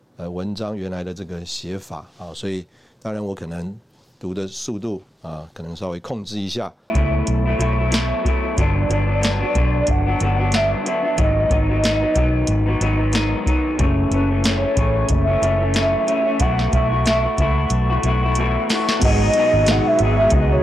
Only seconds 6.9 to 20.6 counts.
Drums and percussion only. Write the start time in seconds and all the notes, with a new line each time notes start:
6.95 kick, closed hi-hat
7.27 closed hi-hat
7.61 closed hi-hat
7.92 snare, closed hi-hat
8.25 kick, closed hi-hat
8.58 kick, closed hi-hat
8.91 closed hi-hat
9.23 snare, closed hi-hat
9.55 kick, closed hi-hat
9.87 kick, closed hi-hat
10.20 closed hi-hat
10.52 snare, closed hi-hat
10.86 closed hi-hat
11.18 kick, closed hi-hat
11.51 kick, closed hi-hat
11.84 snare, closed hi-hat
12.15 kick, closed hi-hat
12.47 closed hi-hat
12.81 closed hi-hat
13.13 snare, closed hi-hat
13.46 kick, closed hi-hat
13.79 kick, closed hi-hat
14.12 closed hi-hat
14.44 snare, closed hi-hat
14.77 kick, closed hi-hat
15.09 kick, closed hi-hat
15.43 closed hi-hat
15.74 snare, closed hi-hat
16.08 closed hi-hat
16.40 kick, closed hi-hat
16.59 snare
16.73 kick, closed hi-hat
17.06 snare, closed hi-hat
17.38 kick, closed hi-hat
17.70 closed hi-hat
18.03 closed hi-hat
18.35 closed hi-hat
18.70 snare, open hi-hat
18.89 snare
19.02 kick, closed hi-hat, crash
19.33 closed hi-hat
19.66 snare, closed hi-hat
19.99 closed hi-hat
20.30 kick, closed hi-hat